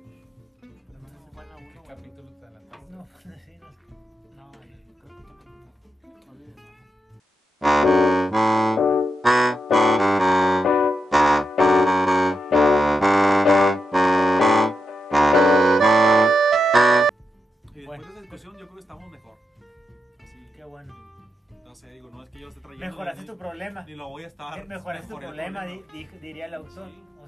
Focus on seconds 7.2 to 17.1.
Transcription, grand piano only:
7.83 D4 F#4 A4 D5
8.77 D4 F#4 A4 D5
9.71 D4 F#4 B4 D5
10.65 D4 F#4 B4 D5
11.58 D4 F#4 A4 D5
12.52 D4 F#4 A4 D5
13.45 D4 G4 B4 D5
14.39 D4 G4 B4 D5
15.33 D4 F#4 A4 D5

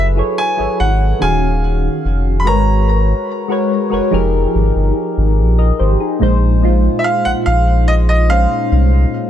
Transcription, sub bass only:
Already playing: F#1
0.59 G#1
0.80 G#1
1.22 D#1
2.05 F1
2.46 G#1
3.92 F1
4.13 F1
4.55 G#1
4.76 G1
5.17 G#1
5.38 A#1
5.80 G#1
6.21 A#1
7.26 A#1
7.47 A#1
8.72 C2

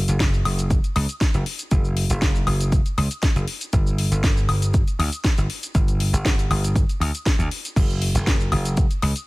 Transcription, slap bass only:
0.08 F#1
0.45 F#1
0.96 C#2
1.34 F#1
1.72 F#1
2.10 F#1
2.47 F#1
2.98 C#2
3.36 F#1
3.73 G1
4.11 G1
4.49 G1
4.99 D2
5.38 G1
5.75 G1
6.13 G1
6.50 G1
7.00 D2
7.39 D2
7.76 F#1
8.14 F#1
8.52 F#1
9.03 C#2

